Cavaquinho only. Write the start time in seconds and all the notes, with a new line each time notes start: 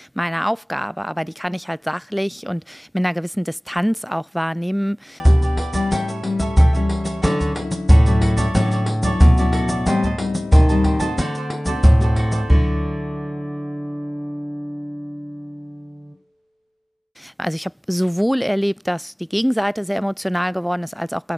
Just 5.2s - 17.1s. Already playing: G4 B4 D5
5.42 G4 B4 D5
5.57 E4 G4 B4 D5
5.74 G4 B4 D5
5.91 G4 A4 C#5 E5
6.08 A4 C#5 E5
6.25 muted cavaquinho stroke
6.39 A4 C#5 E5
6.57 G4 A4 C#5 E5
6.73 A4 C#5 E5
7.04 A4 C#5 E5
7.22 F#4 A4 C#5 D5
7.39 A4 C#5 D5
7.55 muted cavaquinho stroke
7.89 F#4 A4 C#5 D5
8.06 A4 C#5 D5
8.21 F#4 A4 C#5 D5
8.37 A4 C#5 D5
8.55 F#4 A4 C#5 D5
8.72 A4 C#5 D5
8.88 muted cavaquinho stroke
9.04 A4 C#5 D5
9.39 A4 C#5 D5
9.52 F#4 A4 C#5 D5
9.69 A4 C#5 D5
9.86 G4 C5 D#5 A5
10.04 C5 D#5 A5
10.19 muted cavaquinho stroke
10.51 G4 C5 D#5 A5
10.69 C5 D#5 A5
10.84 G4 C5 D#5 A5
11.00 C5 D#5 A5
11.18 F#4 A4 C5 D5
11.36 A4 C5 D5
11.51 muted cavaquinho stroke
11.66 A4 C5 D5
12.02 A4 C5 D5
12.17 F#4 A4 C5 D5
12.33 A4 C5 D5
12.50 F#4 A4 C#5 D5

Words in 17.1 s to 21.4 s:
Also ich habe sowohl erlebt, dass die Gegenseite sehr emotional geworden ist, als auch bei